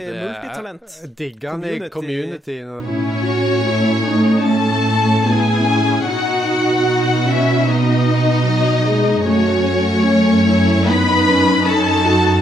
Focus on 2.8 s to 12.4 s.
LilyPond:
<<
  \new Staff \with { instrumentName = "Violin section" } { \time 4/4 \key a \lydian \tempo 4 = 75 cis''2 a''4 gis''4 | fis''4. e''8 dis''2 | cis''2 b''4 a''4 | }
  \new Staff \with { instrumentName = "Violin section" } { \time 4/4 \key a \lydian cis'2 a'4 gis'4 | fis'4. e'8 dis'2 | cis'2 b'4 a'4 | }
  \new Staff \with { instrumentName = "Viola section" } { \time 4/4 \key a \lydian << { e'8 fis'8 e'8 dis'8 cis'4 e'4 | fis'2 dis'2 | fis'4 cis'8 e'8 dis'4 cis'8 fis'8 | } \\ { cis'4 a4 a4 b8 cis'8 | dis'4 dis'8 cis'8 b4 fis8 gis8 | a8 a4. b8 cis'8 dis'4 | } >> }
  \new Staff \with { instrumentName = "Cello section" } { \clef bass \time 4/4 \key a \lydian a,1 | b,1 | fis,1 | }
>>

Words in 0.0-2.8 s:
Det er- multitalent. Digga digger han i Community- Community.